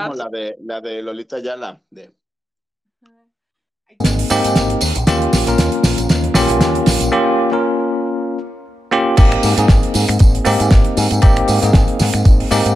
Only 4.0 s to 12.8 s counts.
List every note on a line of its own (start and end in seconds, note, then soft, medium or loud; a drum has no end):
4.00 4.27 A#3 medium
4.00 4.28 C4 medium
4.00 4.28 D#4 medium
4.00 4.28 G#4 medium
4.04 4.22 G#1 medium
4.04 snare medium
4.04 closed hi-hat medium
4.04 tambourine soft
4.19 open hi-hat medium
4.30 4.40 G#2 medium
4.30 4.80 A#3 medium
4.30 4.80 C4 medium
4.30 4.80 D#4 medium
4.30 4.81 G4 loud
4.30 open hi-hat loud
4.30 tambourine medium
4.44 4.58 G#2 medium
4.44 closed hi-hat medium
4.44 tambourine soft
4.55 4.74 G#1 medium
4.55 snare medium
4.55 closed hi-hat medium
4.55 tambourine soft
4.70 closed hi-hat soft
4.81 4.91 D#2 loud
4.81 open hi-hat loud
4.81 tambourine medium
4.95 5.03 A#1 medium
4.95 closed hi-hat medium
4.95 tambourine soft
5.07 5.25 D#2 medium
5.07 5.44 A#3 medium
5.07 5.44 C#4 medium
5.07 5.44 F4 medium
5.07 5.44 G4 loud
5.07 snare medium
5.07 closed hi-hat medium
5.07 tambourine soft
5.22 closed hi-hat soft
5.33 5.42 A#1 medium
5.33 snare medium
5.33 open hi-hat loud
5.33 tambourine medium
5.46 5.54 A#1 medium
5.46 6.32 A#3 medium
5.46 6.33 C#4 medium
5.46 6.33 F4 medium
5.46 6.33 A#4 medium
5.46 closed hi-hat medium
5.46 tambourine soft
5.58 5.67 D#2 loud
5.58 snare medium
5.58 closed hi-hat medium
5.58 tambourine soft
5.72 closed hi-hat soft
5.83 5.93 A#1 medium
5.83 snare medium
5.83 open hi-hat loud
5.83 tambourine medium
5.98 6.06 A#1 medium
5.98 closed hi-hat medium
5.98 tambourine soft
6.09 6.27 D#2 medium
6.09 snare medium
6.09 closed hi-hat medium
6.09 tambourine soft
6.24 closed hi-hat soft
6.34 6.44 A#1 loud
6.34 7.09 A#3 loud
6.34 7.09 C#4 medium
6.34 7.10 F4 medium
6.34 7.10 G4 loud
6.34 snare medium
6.34 open hi-hat loud
6.34 tambourine medium
6.49 6.61 A#1 medium
6.49 closed hi-hat medium
6.49 tambourine soft
6.61 6.78 D#2 medium
6.61 snare medium
6.61 closed hi-hat medium
6.61 tambourine soft
6.75 closed hi-hat soft
6.86 6.96 A#1 loud
6.86 snare medium
6.86 open hi-hat loud
6.86 tambourine medium
7.01 7.08 A#1 medium
7.01 closed hi-hat medium
7.01 tambourine soft
7.12 7.49 A#3 medium
7.12 7.49 C#4 medium
7.12 7.49 F4 medium
7.12 7.49 G4 loud
7.51 8.37 A#3 medium
7.51 8.38 C#4 medium
7.51 8.38 F4 medium
7.51 8.38 A#4 medium
8.91 9.15 A#3 loud
8.91 9.15 C#4 medium
8.91 9.15 F4 medium
8.91 9.15 G4 loud
9.17 9.35 G#1 loud
9.17 9.54 A#3 medium
9.17 9.54 C4 medium
9.17 9.54 D#4 medium
9.17 9.54 G4 loud
9.17 kick loud
9.17 closed hi-hat medium
9.17 crash loud
9.17 tambourine soft
9.32 finger snap medium
9.32 closed hi-hat soft
9.43 9.52 G#2 medium
9.43 open hi-hat loud
9.43 tambourine medium
9.57 9.65 G#2 loud
9.57 10.43 A#3 medium
9.57 10.43 C4 medium
9.57 10.43 D#4 medium
9.57 10.44 G#4 medium
9.57 closed hi-hat medium
9.57 tambourine soft
9.68 9.78 G#1 loud
9.68 kick loud
9.68 snare loud
9.68 closed hi-hat medium
9.68 tambourine soft
9.83 closed hi-hat medium
9.94 10.04 G#2 medium
9.94 open hi-hat loud
9.94 tambourine medium
10.08 10.16 G#2 medium
10.08 finger snap medium
10.08 closed hi-hat medium
10.08 tambourine soft
10.19 10.38 G#1 medium
10.19 kick loud
10.19 closed hi-hat medium
10.19 tambourine soft
10.35 closed hi-hat soft
10.45 10.55 G#2 loud
10.45 11.19 A#3 loud
10.45 11.20 C4 medium
10.45 11.20 D#4 medium
10.45 11.20 G4 loud
10.45 open hi-hat loud
10.45 tambourine medium
10.60 10.67 G#2 medium
10.60 closed hi-hat medium
10.60 tambourine soft
10.71 10.81 G#1 loud
10.71 kick loud
10.71 snare loud
10.71 closed hi-hat medium
10.71 tambourine soft
10.84 closed hi-hat soft
10.97 11.06 G#2 medium
10.97 open hi-hat loud
10.97 tambourine medium
11.11 11.19 G#2 medium
11.11 closed hi-hat medium
11.11 tambourine soft
11.22 11.40 G#1 loud
11.22 11.59 A#3 loud
11.22 11.59 C4 medium
11.22 11.59 D#4 medium
11.22 11.59 G4 loud
11.22 kick loud
11.22 closed hi-hat medium
11.22 tambourine soft
11.36 finger snap medium
11.36 closed hi-hat soft
11.48 11.58 G#2 medium
11.48 open hi-hat loud
11.48 tambourine medium
11.62 11.70 G#2 loud
11.62 12.48 A#3 medium
11.62 12.48 C4 medium
11.62 12.48 D#4 medium
11.62 12.49 G#4 medium
11.62 closed hi-hat medium
11.62 tambourine soft
11.73 11.83 G#1 loud
11.73 kick loud
11.73 snare loud
11.73 closed hi-hat medium
11.73 tambourine soft
11.88 closed hi-hat soft
11.99 12.09 G#2 medium
11.99 snare medium
11.99 open hi-hat loud
11.99 tambourine medium
12.13 12.21 G#2 medium
12.13 finger snap medium
12.13 closed hi-hat medium
12.13 tambourine soft
12.25 12.43 G#1 medium
12.25 kick loud
12.25 closed hi-hat medium
12.25 tambourine soft
12.40 open hi-hat medium
12.51 12.60 G#2 loud
12.51 12.75 A#3 medium
12.51 12.75 C4 medium
12.51 12.75 D#4 medium
12.51 12.75 G4 loud
12.51 open hi-hat loud
12.51 tambourine medium
12.65 12.73 G#2 loud
12.65 closed hi-hat medium
12.65 tambourine soft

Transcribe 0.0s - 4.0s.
como la de, la de Lolita Yala. De, Ay,